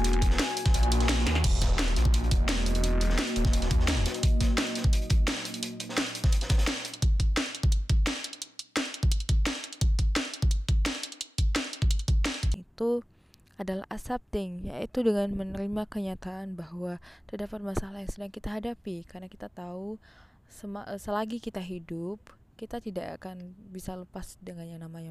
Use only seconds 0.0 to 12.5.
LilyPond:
<<
  \new Staff \with { instrumentName = "Analog synth pad" } { \time 4/4 \key ees \phrygian \tempo 4 = 172 <bes ges' aes''>1 | <bes ges' ees''>1~ | <bes ges' ees''>1~ | <bes ges' ees''>1~ |
<bes ges' ees''>1~ | <bes ges' ees''>1~ | <bes ges' ees''>1 | r1 |
r1 | }
  \new Staff \with { instrumentName = "Detuned saw bass" } { \clef bass \time 4/4 \key ees \phrygian fes,,4 r4 bes,,4. ees,8 | ees,,4. bes,,4 fes,,4.~ | fes,,4 r8 ees,,4 ees,4 r8 | r1 |
r1 | r1 | r1 | r1 |
r1 | }
  \new DrumStaff \with { instrumentName = "Drums" } \drummode { \time 4/4 hh16 hh16 <hh bd>16 sn16 <hh sn>16 hh16 hh16 <hh bd sn>16 hh16 hh16 hh16 <hh sn>16 <hh sn>16 sn16 <hh sn>16 <hh sn>16 | <cymc hh bd>8 <hh bd sn>8 <hh sn>16 hh16 <hh sn>16 bd16 hh16 hh16 <hh bd>8 <hh sn>16 <hh sn>16 hh16 hh16 | hh8 hh16 sn16 <hh sn>16 hh16 hh16 <bd sn>16 hh16 <hh sn>16 <hh bd>16 sn16 <hh sn>16 hh16 <hh sn>16 hh16 | <hh bd>8 <hh bd sn>8 <hh sn>16 hh16 <hh sn>16 bd16 hh16 hh16 <hh bd>8 <hh sn>16 <hh sn>16 hh16 hh16 |
hh8 hh16 sn16 <hh sn>16 hh16 hh16 <bd sn>16 hh16 <hh sn>16 <hh bd sn>16 <hh sn>16 <hh sn>16 <hh sn>16 hh16 hh16 | <hh bd>8 <hh bd>8 <hh sn>16 hh16 hh16 bd16 hh8 <hh bd>8 <hh sn>16 hh16 hh16 hh16 | hh8 hh8 <hh sn>16 hh16 hh16 bd16 hh16 hh16 <hh bd>8 <hh sn>16 hh16 hh16 hh16 | <hh bd>8 <hh bd>8 <hh sn>16 hh16 hh16 bd16 hh8 <hh bd>8 <hh sn>16 hh16 hh16 hh16 |
hh8 <hh bd>8 <hh sn>16 hh16 hh16 bd16 hh16 hh16 <hh bd>8 <hh sn>16 hh16 <hh bd>8 | }
>>